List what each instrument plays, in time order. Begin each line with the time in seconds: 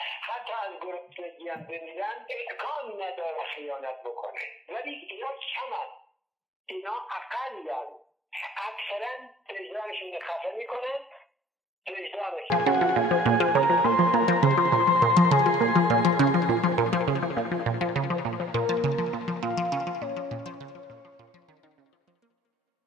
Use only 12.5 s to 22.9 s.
Already playing: soft synth lead G#5
12.52 synth arpeggio sound F3
12.66 synth arpeggio sound C#3, soft synth lead F#5
12.81 synth arpeggio sound F3
12.96 synth arpeggio sound A#2, soft synth lead G#5
13.11 synth arpeggio sound F3
13.26 synth arpeggio sound A#2
13.40 synth arpeggio sound F3
13.54 synth arpeggio sound C#3, soft synth lead A#5
13.70 synth arpeggio sound F3
13.84 synth arpeggio sound A#2, soft synth lead C6
13.99 synth arpeggio sound F3
14.13 synth arpeggio sound A#2, soft synth lead A#5
14.28 synth arpeggio sound F3
14.42 synth arpeggio sound C#3, soft synth lead C6
14.57 synth arpeggio sound F3
14.72 synth arpeggio sound A#2
14.87 synth arpeggio sound F3
15.02 synth arpeggio sound A#2
15.17 synth arpeggio sound F3
15.31 synth arpeggio sound C#3, soft synth lead G#5
15.46 synth arpeggio sound F3
15.61 synth arpeggio sound A#2
15.75 synth arpeggio sound F3
15.90 synth arpeggio sound A#2
16.05 synth arpeggio sound F3
16.19 synth arpeggio sound C#3
16.34 synth arpeggio sound F3
16.49 synth arpeggio sound A#2
16.64 synth arpeggio sound F3
16.78 synth arpeggio sound A#2
16.93 synth arpeggio sound F3
17.08 synth arpeggio sound C#3
17.22 synth arpeggio sound F3
17.37 synth arpeggio sound A#2
17.52 synth arpeggio sound F3
17.66 synth arpeggio sound A#2
17.81 synth arpeggio sound F3
17.96 synth arpeggio sound C#3
18.10 synth arpeggio sound F3
18.25 synth arpeggio sound A#2
18.40 synth arpeggio sound F3
18.54 synth arpeggio sound A#2, soft synth lead A#4
18.69 synth arpeggio sound F3
18.84 synth arpeggio sound C#3
18.98 synth arpeggio sound F3
19.13 synth arpeggio sound A#2
19.28 synth arpeggio sound F3
19.43 synth arpeggio sound A#2, soft synth lead F5
19.57 synth arpeggio sound F3
19.72 synth arpeggio sound C#3
19.87 synth arpeggio sound F3
20.02 synth arpeggio sound A#2, soft synth lead C#5
20.17 synth arpeggio sound F3
20.31 synth arpeggio sound A#2
20.46 synth arpeggio sound F3
20.60 synth arpeggio sound C#3
20.75 synth arpeggio sound F3
20.90 synth arpeggio sound A#2
21.05 synth arpeggio sound F3
21.19 synth arpeggio sound A#2
21.34 synth arpeggio sound F3
21.48 synth arpeggio sound D#3
21.63 synth arpeggio sound D#3
21.78 synth arpeggio sound C#3
21.93 synth arpeggio sound F3
22.08 synth arpeggio sound F3
22.22 synth arpeggio sound A#3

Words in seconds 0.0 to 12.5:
حتی از گرسنگی هم بمیرن امکان نداره خیانت بکنه. ولی اینا کمن. اینا اقلن. اکثرا وجدانشون خفه می‌کنن وجدانش